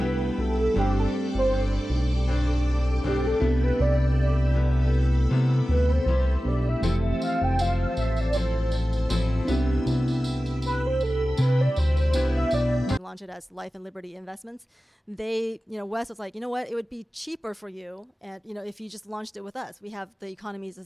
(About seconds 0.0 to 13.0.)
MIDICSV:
0, 0, Header, 1, 7, 480
1, 0, Start_track
1, 0, Tempo, 758342
1, 486, Time_signature, 4, 2, 24, 8
1, 8213, End_track
2, 0, Start_track
2, 0, Title_t, "String machine"
2, 0, Program_c, 0, 50
2, 0, Note_on_c, 0, 69, 80
2, 0, Note_on_c, 0, 79, 79
2, 0, Note_on_c, 0, 83, 77
2, 0, Note_on_c, 0, 88, 84
2, 460, Note_off_c, 0, 88, 0
2, 461, Note_off_c, 0, 83, 0
2, 479, Note_on_c, 0, 74, 82
2, 481, Note_on_c, 0, 86, 86
2, 2145, Note_off_c, 0, 74, 0
2, 2147, Note_off_c, 0, 86, 0
2, 2164, Note_on_c, 0, 88, 89
2, 2165, Note_on_c, 0, 83, 77
2, 4298, Note_off_c, 0, 79, 0
2, 4303, Note_off_c, 0, 88, 0
2, 4304, Note_off_c, 0, 83, 0
2, 4332, Note_on_c, 0, 72, 78
2, 4332, Note_on_c, 0, 81, 69
2, 4335, Note_on_c, 0, 88, 98
2, 5992, Note_off_c, 0, 72, 0
2, 5992, Note_off_c, 0, 81, 0
2, 6002, Note_on_c, 0, 79, 79
2, 6003, Note_on_c, 0, 83, 81
2, 8136, Note_off_c, 0, 69, 0
2, 8142, Note_off_c, 0, 83, 0
2, 8144, Note_off_c, 0, 88, 0
2, 8155, Note_on_c, 0, 74, 77
2, 8156, Note_on_c, 0, 72, 83
2, 8157, Note_on_c, 0, 86, 100
2, 8213, Note_off_c, 0, 72, 0
2, 8213, Note_off_c, 0, 74, 0
2, 8213, Note_off_c, 0, 79, 0
2, 8213, Note_off_c, 0, 86, 0
2, 8213, End_track
3, 0, Start_track
3, 0, Title_t, "Soft synth lead"
3, 0, Program_c, 1, 80
3, 0, Note_on_c, 1, 71, 91
3, 250, Note_on_c, 1, 69, 95
3, 260, Note_off_c, 1, 71, 0
3, 488, Note_off_c, 1, 69, 0
3, 494, Note_on_c, 1, 67, 104
3, 613, Note_off_c, 1, 67, 0
3, 627, Note_on_c, 1, 69, 99
3, 715, Note_off_c, 1, 69, 0
3, 873, Note_on_c, 1, 72, 92
3, 1089, Note_off_c, 1, 72, 0
3, 1945, Note_on_c, 1, 67, 90
3, 2066, Note_on_c, 1, 69, 83
3, 2075, Note_off_c, 1, 67, 0
3, 2300, Note_off_c, 1, 69, 0
3, 2304, Note_on_c, 1, 71, 88
3, 2412, Note_on_c, 1, 74, 109
3, 2421, Note_off_c, 1, 71, 0
3, 3129, Note_off_c, 1, 74, 0
3, 3613, Note_on_c, 1, 71, 85
3, 3744, Note_on_c, 1, 72, 100
3, 3754, Note_off_c, 1, 71, 0
3, 4100, Note_on_c, 1, 74, 92
3, 4109, Note_off_c, 1, 72, 0
3, 4232, Note_on_c, 1, 76, 96
3, 4242, Note_off_c, 1, 74, 0
3, 4573, Note_off_c, 1, 76, 0
3, 4578, Note_on_c, 1, 77, 91
3, 4706, Note_on_c, 1, 79, 94
3, 4716, Note_off_c, 1, 77, 0
3, 4813, Note_on_c, 1, 77, 108
3, 4823, Note_off_c, 1, 79, 0
3, 5049, Note_off_c, 1, 77, 0
3, 5054, Note_on_c, 1, 76, 86
3, 5194, Note_on_c, 1, 74, 87
3, 5203, Note_off_c, 1, 76, 0
3, 5295, Note_on_c, 1, 72, 78
3, 5305, Note_off_c, 1, 74, 0
3, 5530, Note_off_c, 1, 72, 0
3, 6746, Note_on_c, 1, 71, 101
3, 6875, Note_on_c, 1, 72, 86
3, 6884, Note_off_c, 1, 71, 0
3, 6981, Note_on_c, 1, 69, 89
3, 6990, Note_off_c, 1, 72, 0
3, 7213, Note_off_c, 1, 69, 0
3, 7224, Note_on_c, 1, 71, 93
3, 7348, Note_on_c, 1, 74, 88
3, 7357, Note_off_c, 1, 71, 0
3, 7458, Note_on_c, 1, 72, 98
3, 7468, Note_off_c, 1, 74, 0
3, 7823, Note_off_c, 1, 72, 0
3, 7831, Note_on_c, 1, 76, 99
3, 7936, Note_on_c, 1, 74, 102
3, 7946, Note_off_c, 1, 76, 0
3, 8170, Note_off_c, 1, 74, 0
3, 8177, Note_on_c, 1, 72, 94
3, 8213, Note_off_c, 1, 72, 0
3, 8213, End_track
4, 0, Start_track
4, 0, Title_t, "Reed electric piano"
4, 0, Program_c, 2, 4
4, 0, Control_c, 2, 64, 127
4, 0, Note_on_c, 2, 55, 44
4, 0, Note_on_c, 2, 59, 35
4, 6, Note_on_c, 2, 62, 39
4, 7, Note_on_c, 2, 67, 50
4, 460, Note_off_c, 2, 55, 0
4, 468, Note_on_c, 2, 55, 63
4, 476, Note_on_c, 2, 60, 51
4, 482, Note_off_c, 2, 59, 0
4, 482, Note_off_c, 2, 62, 0
4, 487, Note_off_c, 2, 67, 0
4, 490, Note_on_c, 2, 62, 57
4, 495, Control_c, 2, 64, 0
4, 498, Note_on_c, 2, 67, 70
4, 593, Control_c, 2, 64, 127
4, 2131, Note_off_c, 2, 55, 0
4, 2136, Note_off_c, 2, 60, 0
4, 2143, Note_off_c, 2, 62, 0
4, 2147, Note_off_c, 2, 67, 0
4, 2150, Note_on_c, 2, 60, 62
4, 2161, Note_on_c, 2, 62, 58
4, 2173, Note_on_c, 2, 64, 52
4, 2174, Control_c, 2, 64, 0
4, 2184, Note_on_c, 2, 67, 64
4, 2284, Control_c, 2, 64, 127
4, 4053, Note_off_c, 2, 60, 0
4, 4058, Note_off_c, 2, 62, 0
4, 4064, Note_off_c, 2, 64, 0
4, 4069, Note_off_c, 2, 67, 0
4, 4072, Note_on_c, 2, 59, 48
4, 4080, Note_on_c, 2, 62, 38
4, 4085, Note_on_c, 2, 64, 44
4, 4087, Note_on_c, 2, 67, 47
4, 4308, Note_on_c, 2, 57, 58
4, 4318, Note_on_c, 2, 60, 53
4, 4319, Note_off_c, 2, 59, 0
4, 4323, Note_off_c, 2, 62, 0
4, 4325, Note_off_c, 2, 64, 0
4, 4326, Note_off_c, 2, 67, 0
4, 4329, Note_on_c, 2, 52, 54
4, 4333, Control_c, 2, 64, 0
4, 4338, Note_on_c, 2, 67, 63
4, 4431, Control_c, 2, 64, 127
4, 5971, Note_off_c, 2, 57, 0
4, 5973, Note_off_c, 2, 60, 0
4, 5981, Note_off_c, 2, 52, 0
4, 5981, Note_on_c, 2, 60, 80
4, 5986, Note_off_c, 2, 67, 0
4, 5994, Note_on_c, 2, 62, 67
4, 6005, Note_on_c, 2, 64, 70
4, 6013, Control_c, 2, 64, 0
4, 6016, Note_on_c, 2, 67, 82
4, 6134, Control_c, 2, 64, 127
4, 7647, Note_off_c, 2, 60, 0
4, 7654, Note_off_c, 2, 62, 0
4, 7659, Note_off_c, 2, 64, 0
4, 7665, Note_off_c, 2, 67, 0
4, 7673, Note_on_c, 2, 59, 47
4, 7681, Note_on_c, 2, 62, 43
4, 7685, Note_on_c, 2, 64, 38
4, 7687, Note_on_c, 2, 67, 50
4, 8145, Note_on_c, 2, 55, 58
4, 8152, Note_on_c, 2, 60, 62
4, 8159, Note_off_c, 2, 59, 0
4, 8159, Note_off_c, 2, 62, 0
4, 8165, Note_off_c, 2, 64, 0
4, 8166, Note_off_c, 2, 67, 0
4, 8167, Note_on_c, 2, 62, 58
4, 8174, Control_c, 2, 64, 0
4, 8176, Note_on_c, 2, 67, 70
4, 8213, Note_off_c, 2, 55, 0
4, 8213, Note_off_c, 2, 60, 0
4, 8213, Note_off_c, 2, 62, 0
4, 8213, Note_off_c, 2, 67, 0
4, 8213, End_track
5, 0, Start_track
5, 0, Title_t, "Steel-string acoustic guitar"
5, 0, Program_c, 3, 25
5, 0, Note_on_c, 3, 55, 69
5, 3, Note_on_c, 3, 59, 68
5, 7, Note_on_c, 3, 64, 73
5, 474, Note_on_c, 3, 43, 67
5, 476, Note_off_c, 3, 55, 0
5, 478, Note_on_c, 3, 55, 78
5, 480, Note_off_c, 3, 59, 0
5, 482, Note_on_c, 3, 60, 83
5, 483, Note_off_c, 3, 64, 0
5, 486, Note_on_c, 3, 62, 83
5, 952, Note_off_c, 3, 43, 0
5, 960, Note_on_c, 3, 43, 52
5, 962, Note_off_c, 3, 55, 0
5, 965, Note_on_c, 3, 55, 56
5, 966, Note_off_c, 3, 62, 0
5, 970, Note_off_c, 3, 60, 0
5, 972, Note_on_c, 3, 60, 58
5, 973, Note_on_c, 3, 62, 55
5, 1430, Note_off_c, 3, 43, 0
5, 1438, Note_on_c, 3, 43, 63
5, 1439, Note_off_c, 3, 55, 0
5, 1441, Note_on_c, 3, 55, 73
5, 1443, Note_off_c, 3, 62, 0
5, 1444, Note_off_c, 3, 60, 0
5, 1446, Note_on_c, 3, 60, 66
5, 1450, Note_on_c, 3, 62, 83
5, 1911, Note_off_c, 3, 43, 0
5, 1919, Note_on_c, 3, 43, 65
5, 1921, Note_off_c, 3, 55, 0
5, 1923, Note_on_c, 3, 55, 77
5, 1925, Note_off_c, 3, 60, 0
5, 1926, Note_off_c, 3, 62, 0
5, 1927, Note_on_c, 3, 60, 68
5, 1933, Note_on_c, 3, 62, 78
5, 2151, Note_off_c, 3, 62, 0
5, 2153, Note_on_c, 3, 64, 70
5, 2155, Note_off_c, 3, 55, 0
5, 2155, Note_off_c, 3, 60, 0
5, 2157, Note_on_c, 3, 59, 58
5, 2162, Note_off_c, 3, 43, 0
5, 2162, Note_on_c, 3, 55, 58
5, 2163, Note_on_c, 3, 48, 47
5, 2868, Note_off_c, 3, 48, 0
5, 2874, Note_off_c, 3, 55, 0
5, 2876, Note_on_c, 3, 48, 52
5, 2882, Note_off_c, 3, 59, 0
5, 2882, Note_on_c, 3, 55, 56
5, 2887, Note_off_c, 3, 64, 0
5, 2888, Note_on_c, 3, 59, 59
5, 2889, Note_on_c, 3, 64, 61
5, 3346, Note_off_c, 3, 48, 0
5, 3351, Note_off_c, 3, 55, 0
5, 3354, Note_on_c, 3, 48, 60
5, 3355, Note_off_c, 3, 59, 0
5, 3358, Note_on_c, 3, 55, 69
5, 3362, Note_on_c, 3, 59, 63
5, 3367, Note_off_c, 3, 64, 0
5, 3369, Note_on_c, 3, 64, 67
5, 3839, Note_off_c, 3, 55, 0
5, 3840, Note_off_c, 3, 48, 0
5, 3844, Note_off_c, 3, 59, 0
5, 3847, Note_on_c, 3, 55, 70
5, 3851, Note_off_c, 3, 64, 0
5, 3854, Note_on_c, 3, 64, 66
5, 4318, Note_off_c, 3, 55, 0
5, 4320, Note_on_c, 3, 53, 79
5, 4322, Note_on_c, 3, 60, 79
5, 4323, Note_off_c, 3, 64, 0
5, 4326, Note_on_c, 3, 64, 75
5, 4329, Note_on_c, 3, 69, 90
5, 4795, Note_off_c, 3, 53, 0
5, 4803, Note_on_c, 3, 53, 53
5, 4805, Note_off_c, 3, 60, 0
5, 4807, Note_off_c, 3, 69, 0
5, 4807, Note_on_c, 3, 60, 57
5, 4813, Note_on_c, 3, 69, 59
5, 4822, Note_off_c, 3, 64, 0
5, 5270, Note_off_c, 3, 53, 0
5, 5277, Note_on_c, 3, 53, 60
5, 5282, Note_off_c, 3, 60, 0
5, 5284, Note_off_c, 3, 69, 0
5, 5284, Note_on_c, 3, 60, 60
5, 5290, Note_on_c, 3, 64, 64
5, 5292, Note_on_c, 3, 69, 66
5, 5747, Note_off_c, 3, 53, 0
5, 5754, Note_on_c, 3, 53, 73
5, 5758, Note_off_c, 3, 60, 0
5, 5761, Note_on_c, 3, 60, 74
5, 5762, Note_off_c, 3, 69, 0
5, 5764, Note_off_c, 3, 64, 0
5, 5766, Note_on_c, 3, 64, 78
5, 5769, Note_on_c, 3, 69, 85
5, 5987, Note_off_c, 3, 64, 0
5, 5994, Note_on_c, 3, 64, 72
5, 6000, Note_off_c, 3, 53, 0
5, 6001, Note_off_c, 3, 60, 0
5, 6003, Note_on_c, 3, 59, 68
5, 6007, Note_off_c, 3, 69, 0
5, 6012, Note_on_c, 3, 55, 64
5, 6016, Note_on_c, 3, 48, 58
5, 7193, Note_off_c, 3, 48, 0
5, 7199, Note_off_c, 3, 64, 0
5, 7201, Note_on_c, 3, 48, 64
5, 7203, Note_off_c, 3, 55, 0
5, 7204, Note_off_c, 3, 59, 0
5, 7205, Note_on_c, 3, 55, 69
5, 7215, Note_on_c, 3, 64, 64
5, 7681, Note_off_c, 3, 55, 0
5, 7683, Note_off_c, 3, 48, 0
5, 7684, Note_on_c, 3, 55, 74
5, 7685, Note_off_c, 3, 64, 0
5, 7690, Note_on_c, 3, 59, 73
5, 7693, Note_on_c, 3, 64, 83
5, 8156, Note_off_c, 3, 55, 0
5, 8157, Note_on_c, 3, 43, 83
5, 8159, Note_on_c, 3, 55, 84
5, 8161, Note_off_c, 3, 59, 0
5, 8163, Note_off_c, 3, 64, 0
5, 8163, Note_on_c, 3, 60, 89
5, 8165, Note_on_c, 3, 62, 92
5, 8213, Note_off_c, 3, 43, 0
5, 8213, Note_off_c, 3, 55, 0
5, 8213, Note_off_c, 3, 60, 0
5, 8213, Note_off_c, 3, 62, 0
5, 8213, End_track
6, 0, Start_track
6, 0, Title_t, "Analog synth bass"
6, 0, Program_c, 4, 38
6, 1, Note_on_c, 4, 36, 93
6, 195, Note_off_c, 4, 36, 0
6, 242, Note_on_c, 4, 35, 87
6, 436, Note_off_c, 4, 35, 0
6, 482, Note_on_c, 4, 31, 109
6, 676, Note_off_c, 4, 31, 0
6, 852, Note_on_c, 4, 31, 97
6, 1133, Note_off_c, 4, 31, 0
6, 1201, Note_on_c, 4, 35, 99
6, 1898, Note_off_c, 4, 35, 0
6, 1921, Note_on_c, 4, 35, 96
6, 2115, Note_off_c, 4, 35, 0
6, 2161, Note_on_c, 4, 36, 95
6, 2355, Note_off_c, 4, 36, 0
6, 2402, Note_on_c, 4, 36, 118
6, 3338, Note_off_c, 4, 36, 0
6, 3362, Note_on_c, 4, 48, 101
6, 3555, Note_off_c, 4, 48, 0
6, 3601, Note_on_c, 4, 38, 93
6, 3795, Note_off_c, 4, 38, 0
6, 3837, Note_on_c, 4, 36, 101
6, 4032, Note_off_c, 4, 36, 0
6, 4083, Note_on_c, 4, 35, 85
6, 4276, Note_off_c, 4, 35, 0
6, 4319, Note_on_c, 4, 29, 103
6, 4514, Note_off_c, 4, 29, 0
6, 4694, Note_on_c, 4, 29, 98
6, 4974, Note_off_c, 4, 29, 0
6, 5047, Note_on_c, 4, 33, 79
6, 5741, Note_off_c, 4, 33, 0
6, 5764, Note_on_c, 4, 33, 103
6, 5956, Note_off_c, 4, 33, 0
6, 6003, Note_on_c, 4, 36, 96
6, 6196, Note_off_c, 4, 36, 0
6, 6241, Note_on_c, 4, 36, 99
6, 7177, Note_off_c, 4, 36, 0
6, 7206, Note_on_c, 4, 48, 94
6, 7397, Note_off_c, 4, 48, 0
6, 7451, Note_on_c, 4, 38, 100
6, 7689, Note_on_c, 4, 36, 85
6, 7698, Note_off_c, 4, 38, 0
6, 7879, Note_off_c, 4, 36, 0
6, 7928, Note_on_c, 4, 35, 84
6, 8119, Note_off_c, 4, 35, 0
6, 8167, Note_on_c, 4, 31, 114
6, 8213, Note_off_c, 4, 31, 0
6, 8213, End_track
7, 0, Start_track
7, 0, Title_t, "Drums"
7, 4323, Note_on_c, 9, 54, 47
7, 4386, Note_off_c, 9, 54, 0
7, 4567, Note_on_c, 9, 54, 46
7, 4631, Note_off_c, 9, 54, 0
7, 4804, Note_on_c, 9, 54, 66
7, 4868, Note_off_c, 9, 54, 0
7, 5043, Note_on_c, 9, 54, 42
7, 5107, Note_off_c, 9, 54, 0
7, 5168, Note_on_c, 9, 54, 25
7, 5231, Note_off_c, 9, 54, 0
7, 5272, Note_on_c, 9, 54, 55
7, 5336, Note_off_c, 9, 54, 0
7, 5517, Note_on_c, 9, 54, 39
7, 5580, Note_off_c, 9, 54, 0
7, 5651, Note_on_c, 9, 54, 28
7, 5715, Note_off_c, 9, 54, 0
7, 5760, Note_on_c, 9, 54, 72
7, 5823, Note_off_c, 9, 54, 0
7, 6000, Note_on_c, 9, 54, 47
7, 6064, Note_off_c, 9, 54, 0
7, 6246, Note_on_c, 9, 54, 49
7, 6309, Note_off_c, 9, 54, 0
7, 6378, Note_on_c, 9, 54, 28
7, 6442, Note_off_c, 9, 54, 0
7, 6482, Note_on_c, 9, 54, 51
7, 6546, Note_off_c, 9, 54, 0
7, 6619, Note_on_c, 9, 54, 27
7, 6682, Note_off_c, 9, 54, 0
7, 6723, Note_on_c, 9, 54, 59
7, 6786, Note_off_c, 9, 54, 0
7, 6966, Note_on_c, 9, 54, 42
7, 7029, Note_off_c, 9, 54, 0
7, 7199, Note_on_c, 9, 54, 62
7, 7263, Note_off_c, 9, 54, 0
7, 7446, Note_on_c, 9, 54, 39
7, 7510, Note_off_c, 9, 54, 0
7, 7576, Note_on_c, 9, 54, 28
7, 7639, Note_off_c, 9, 54, 0
7, 7681, Note_on_c, 9, 54, 77
7, 7744, Note_off_c, 9, 54, 0
7, 7917, Note_on_c, 9, 54, 51
7, 7980, Note_off_c, 9, 54, 0
7, 8159, Note_on_c, 9, 54, 50
7, 8213, Note_off_c, 9, 54, 0
7, 8213, End_track
0, 0, End_of_file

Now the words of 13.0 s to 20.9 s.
launch it as Life and Liberty Investments, they, you know, Wes was like, you know what, it would be cheaper for you, and you know, if you just launched it with us, we have the economies of